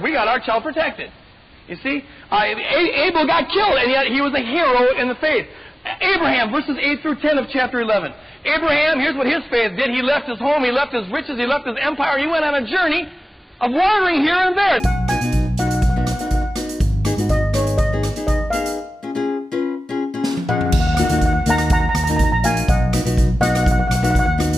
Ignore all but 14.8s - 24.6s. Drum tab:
CC |----------------|----------------|----------------|x---------------|
HH |x-xxx-xxx-xxx-xx|x-xxx-xxx-xxx-xx|----------------|--xxx-xxx-xxx-xx|
SD |--r-------r---r-|--r---r---r-----|------------o---|--r----r--r-----|
T1 |----------------|----------------|-------------o--|----------------|
T2 |----------------|----------------|--------------o-|----------------|
FT |----------------|----------------|---------------o|----------------|
BD |o---o---o---o---|o---o---o---o---|----------------|o---o---o---o---|

CC |----------------|
HH |x-xxx-xxx-xxx-xx|
SD |--r----r--r---r-|
T1 |----------------|
T2 |----------------|
FT |----------------|
BD |o---o---o---o---|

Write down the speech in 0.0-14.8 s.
We got our child protected. You see? Uh, Abel got killed, and yet he was a hero in the faith. Abraham, verses 8 through 10 of chapter 11. Abraham, here's what his faith did. He left his home, he left his riches, he left his empire, he went on a journey of wandering here and there.